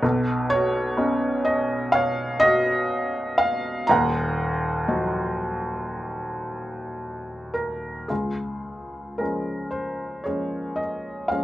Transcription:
0.02 3.86 B1 medium
0.02 3.85 B2 medium
0.50 2.39 F#4 medium
0.50 1.41 C#5 loud
0.97 3.85 B3 medium
0.97 3.86 C#4 medium
0.97 3.86 D#4 medium
1.45 1.90 D#5 medium
1.92 3.87 C#5 medium
1.92 2.43 F5 medium
2.40 3.86 F#4 medium
2.40 3.42 D#5 loud
3.38 3.89 F5 loud
3.87 8.06 D#1 medium
3.87 8.06 D#2 medium
3.87 7.51 F5 medium
3.87 7.51 F#5 medium
3.87 7.50 A#5 loud
4.88 8.06 F3 soft
4.88 8.05 F#3 medium
4.88 8.05 D#4 soft
7.54 8.05 A#4 medium
8.08 11.44 C#2 soft
8.08 10.21 F4 soft
8.08 9.21 G#4 soft
9.18 10.23 F3 soft
9.18 10.23 G#3 soft
9.18 10.23 C#4 soft
9.18 9.68 A#4 soft
9.71 10.26 C5 medium
10.24 11.28 F3 soft
10.24 11.28 G#3 soft
10.24 11.28 C#4 soft
10.24 11.44 G#4 soft
10.24 10.79 C#5 medium
10.76 11.26 D#5 medium
11.28 11.44 F3 soft
11.28 11.44 G#3 soft
11.28 11.44 C#4 soft
11.28 11.44 F5 medium

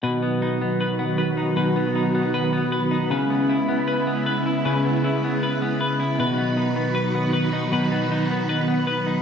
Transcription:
0.01 1.55 B2 medium
0.01 3.07 D#3 medium
0.01 3.07 F#3 medium
0.01 6.14 B3 medium
0.01 3.07 F#4 medium
0.01 9.22 B4 medium
0.01 0.80 B4 medium
0.22 0.61 B3 soft
0.42 1.36 D#4 soft
0.62 0.99 B3 soft
0.81 1.18 B4 soft
0.99 1.75 B3 soft
1.18 1.56 B4 medium
1.37 1.94 D#4 soft
1.56 3.18 B2 medium
1.56 2.34 B4 medium
1.76 2.14 B3 soft
1.95 2.90 D#4 soft
2.15 2.52 B3 soft
2.34 2.72 B4 medium
2.53 3.30 B3 soft
2.72 3.11 B4 soft
2.91 3.18 D#4 medium
3.10 4.64 C#3 medium
3.10 6.16 C#3 medium
3.10 6.16 G#3 medium
3.10 6.16 E4 medium
3.10 3.87 B4 medium
3.30 3.68 B3 soft
3.49 4.45 E4 soft
3.69 4.07 B3 medium
3.88 4.26 B4 medium
4.07 4.85 B3 soft
4.26 4.65 B4 medium
4.46 5.03 E4 soft
4.65 6.27 C#3 medium
4.65 5.43 B4 medium
4.85 5.24 B3 soft
5.04 5.99 E4 soft
5.24 5.61 B3 soft
5.43 5.80 B4 medium
5.62 6.38 B3 soft
5.81 6.19 B4 medium
6.00 6.27 E4 soft
6.18 7.71 B2 medium
6.18 9.22 D#3 medium
6.18 9.22 F#3 medium
6.18 9.22 B3 medium
6.18 9.22 F#4 medium
6.18 6.94 B4 medium
6.38 6.76 B3 soft
6.57 7.52 D#4 soft
6.76 7.14 B3 soft
6.95 7.33 B4 medium
7.15 7.91 B3 soft
7.33 7.72 B4 medium
7.53 8.10 D#4 soft
7.72 9.22 B2 medium
7.72 8.49 B4 medium
7.91 8.30 B3 medium
8.11 9.05 D#4 medium
8.31 8.68 B3 soft
8.49 8.87 B4 medium
8.68 9.22 B3 soft
8.87 9.22 B4 medium
9.06 9.22 D#4 soft

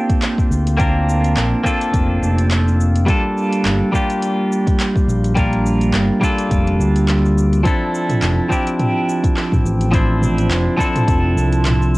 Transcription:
0.00 0.76 A#3 medium
0.00 0.76 C4 medium
0.00 0.76 D4 medium
0.00 0.77 F4 medium
0.00 0.77 G4 medium
0.09 kick loud
0.09 closed hi-hat soft
0.09 cabasa soft
0.22 clap loud
0.22 closed hi-hat medium
0.22 cabasa soft
0.38 kick medium
0.38 cabasa soft
0.51 1.33 D2 medium
0.51 cabasa medium
0.67 closed hi-hat soft
0.67 cabasa soft
0.77 1.61 A#3 medium
0.77 1.61 C4 medium
0.77 1.62 D4 medium
0.77 1.62 F4 medium
0.77 1.63 A#4 medium
0.77 kick loud
0.77 closed hi-hat medium
0.77 cabasa soft
1.09 cabasa medium
1.24 closed hi-hat soft
1.24 cabasa soft
1.36 1.50 A#1 medium
1.36 clap loud
1.36 closed hi-hat medium
1.36 cabasa soft
1.63 3.04 A#3 medium
1.63 3.04 C4 medium
1.63 3.05 D4 medium
1.63 3.05 F4 medium
1.63 3.06 A4 loud
1.63 kick medium
1.63 cabasa medium
1.81 closed hi-hat soft
1.81 cabasa soft
1.94 2.18 F1 medium
1.94 kick loud
1.94 closed hi-hat medium
1.94 cabasa soft
2.22 3.05 F1 medium
2.22 cabasa medium
2.38 closed hi-hat soft
2.38 cabasa soft
2.51 clap loud
2.51 closed hi-hat medium
2.51 cabasa soft
2.68 cabasa soft
2.81 cabasa medium
2.96 closed hi-hat soft
2.96 cabasa soft
3.06 3.90 G3 medium
3.06 3.90 A#3 medium
3.06 3.91 D4 medium
3.06 3.91 F4 medium
3.06 3.92 A4 loud
3.06 kick loud
3.06 closed hi-hat medium
3.06 cabasa soft
3.38 cabasa medium
3.53 closed hi-hat soft
3.53 cabasa soft
3.65 3.79 G1 medium
3.65 clap loud
3.65 closed hi-hat soft
3.65 cabasa soft
3.92 5.33 G3 medium
3.92 5.33 A#3 medium
3.92 5.34 D4 medium
3.92 5.34 F4 medium
3.92 5.35 G4 medium
3.92 kick medium
3.92 cabasa medium
4.10 closed hi-hat soft
4.10 cabasa soft
4.22 closed hi-hat soft
4.22 cabasa soft
4.52 cabasa medium
4.67 kick loud
4.67 closed hi-hat soft
4.67 cabasa soft
4.80 clap loud
4.80 closed hi-hat soft
4.80 cabasa soft
4.95 kick loud
4.95 cabasa soft
5.08 5.91 A#1 medium
5.08 cabasa medium
5.24 closed hi-hat soft
5.24 cabasa soft
5.35 6.19 G3 medium
5.35 6.19 A#3 medium
5.35 6.20 D4 medium
5.35 6.20 F4 medium
5.35 6.20 A#4 medium
5.35 kick loud
5.35 closed hi-hat soft
5.35 cabasa soft
5.53 closed hi-hat soft
5.66 cabasa medium
5.81 closed hi-hat soft
5.81 cabasa soft
5.94 6.07 G1 medium
5.94 clap loud
5.94 closed hi-hat medium
5.94 cabasa soft
6.21 7.61 G3 medium
6.21 7.62 A#3 medium
6.21 7.62 D4 medium
6.21 7.63 F4 medium
6.21 7.63 A4 loud
6.21 kick medium
6.21 cabasa medium
6.38 closed hi-hat soft
6.38 cabasa soft
6.51 6.75 F1 medium
6.51 kick loud
6.51 closed hi-hat soft
6.51 cabasa soft
6.67 closed hi-hat soft
6.79 7.62 D2 medium
6.79 cabasa medium
6.96 closed hi-hat soft
6.96 cabasa soft
7.08 clap medium
7.08 closed hi-hat medium
7.08 cabasa soft
7.25 cabasa soft
7.38 cabasa medium
7.53 closed hi-hat soft
7.53 cabasa soft
7.63 8.47 F3 medium
7.63 8.48 C4 medium
7.63 8.48 D4 medium
7.63 8.48 E4 medium
7.63 8.49 A4 loud
7.63 kick loud
7.63 closed hi-hat soft
7.63 cabasa soft
7.95 cabasa medium
8.10 closed hi-hat soft
8.10 mid tom medium
8.10 cabasa soft
8.22 8.36 F1 medium
8.22 clap medium
8.22 closed hi-hat medium
8.22 cabasa soft
8.49 9.90 F3 medium
8.49 9.90 C4 medium
8.49 9.91 D4 medium
8.49 9.91 E4 medium
8.49 9.92 G4 medium
8.49 kick medium
8.49 cabasa medium
8.67 closed hi-hat soft
8.67 cabasa soft
8.79 closed hi-hat medium
8.79 mid tom medium
8.79 cabasa soft
9.09 cabasa medium
9.24 kick loud
9.24 closed hi-hat soft
9.24 cabasa soft
9.37 clap medium
9.37 closed hi-hat soft
9.37 cabasa soft
9.52 kick loud
9.52 mid tom medium
9.52 cabasa soft
9.65 10.48 A1 medium
9.65 cabasa medium
9.81 closed hi-hat soft
9.81 cabasa soft
9.92 10.75 F3 medium
9.92 10.76 C4 medium
9.92 10.76 D4 medium
9.92 10.77 E4 medium
9.92 10.77 C5 medium
9.92 kick loud
9.92 closed hi-hat medium
9.92 cabasa soft
10.22 mid tom medium
10.22 cabasa medium
10.38 closed hi-hat soft
10.38 cabasa soft
10.51 10.64 F1 loud
10.51 clap medium
10.51 closed hi-hat medium
10.51 cabasa soft
10.77 11.98 F3 loud
10.77 11.98 C4 medium
10.77 11.98 D4 medium
10.77 11.98 E4 medium
10.77 11.98 A4 loud
10.77 kick medium
10.77 cabasa medium
10.96 closed hi-hat soft
10.96 mid tom medium
10.96 cabasa soft
11.08 11.32 F1 medium
11.08 kick loud
11.08 closed hi-hat medium
11.08 cabasa soft
11.36 11.98 C2 medium
11.36 cabasa medium
11.52 closed hi-hat soft
11.52 cabasa soft
11.65 clap medium
11.65 closed hi-hat medium
11.65 mid tom medium
11.65 cabasa soft
11.82 cabasa soft
11.95 cabasa medium

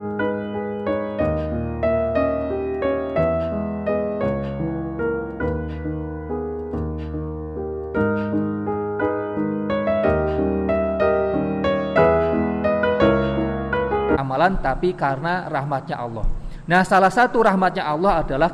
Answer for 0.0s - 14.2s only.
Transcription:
0.00 1.16 G#2 soft
0.00 1.22 D#3 soft
0.00 0.41 G#3 soft
0.00 0.19 G#4 soft
0.00 1.22 A#4 medium
0.19 0.75 D#4 soft
0.19 0.87 B4 medium
0.54 1.07 G#4 soft
0.87 1.20 D#4 soft
0.87 1.19 C#5 medium
1.19 3.14 D#2 soft
1.19 1.83 D#5 medium
1.52 2.03 A#2 soft
1.83 2.37 A#3 soft
1.83 2.16 E5 medium
2.15 2.71 C#4 soft
2.15 2.83 D#5 medium
2.50 3.04 G4 soft
2.82 3.18 C#4 soft
2.82 3.17 C#5 medium
3.16 4.19 E2 soft
3.16 3.86 E5 medium
3.52 4.08 G#3 soft
3.86 4.20 B3 soft
3.86 4.20 G#4 soft
3.86 4.23 D#5 medium
4.21 5.38 C#2 soft
4.21 4.98 C#5 medium
4.60 5.24 E3 soft
4.99 5.38 A#3 soft
4.99 5.42 A#4 medium
5.40 6.68 D#2 soft
5.40 6.71 B4 soft
5.85 6.54 D#3 soft
6.29 6.68 B3 soft
6.29 6.68 G#4 soft
6.73 7.92 D#2 soft
7.13 7.80 D#3 soft
7.56 7.91 A#3 soft
7.56 7.91 G4 soft
7.95 8.31 G#2 soft
7.95 8.32 D#4 medium
7.95 8.67 A#4 medium
8.32 9.33 D#3 soft
8.32 9.33 G#3 soft
8.32 9.00 D#4 soft
8.66 8.99 G#4 soft
8.99 9.35 D#4 soft
8.99 9.66 G#4 soft
8.99 9.69 B4 medium
9.37 10.01 D#3 soft
9.37 10.00 G#3 soft
9.37 10.00 D#4 soft
9.70 9.87 C#5 medium
9.87 10.04 E5 medium
10.03 10.37 D#2 soft
10.03 10.66 G4 medium
10.03 10.66 A#4 medium
10.03 10.70 D#5 medium
10.38 11.30 D#3 soft
10.38 11.30 G3 soft
10.38 11.31 C#4 soft
10.69 11.01 E5 medium
11.00 11.62 G4 medium
11.00 11.62 A#4 medium
11.00 11.65 D#5 medium
11.33 11.95 D#3 soft
11.33 11.95 G3 soft
11.33 11.95 C#4 soft
11.64 11.98 C#5 medium
11.96 12.30 E2 medium
11.96 12.61 G#4 medium
11.96 12.61 B4 medium
11.96 12.64 E5 medium
12.32 12.97 G#3 soft
12.32 12.97 B3 soft
12.32 12.97 E4 soft
12.64 12.82 D#5 medium
12.83 13.01 B4 medium
13.00 13.36 C#2 medium
13.00 13.36 E4 medium
13.00 13.70 A#4 medium
13.00 13.73 C#5 medium
13.37 14.08 A#3 soft
13.37 14.08 E4 soft
13.73 13.92 B4 medium
13.91 14.11 G#4 medium
14.09 14.17 D#2 soft
14.09 14.17 D#4 medium
14.09 14.17 G4 soft
14.09 14.17 A#4 medium

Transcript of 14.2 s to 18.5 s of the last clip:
amalan tapi karena rahmatnya Allah nah salah satu rahmatnya Allah adalah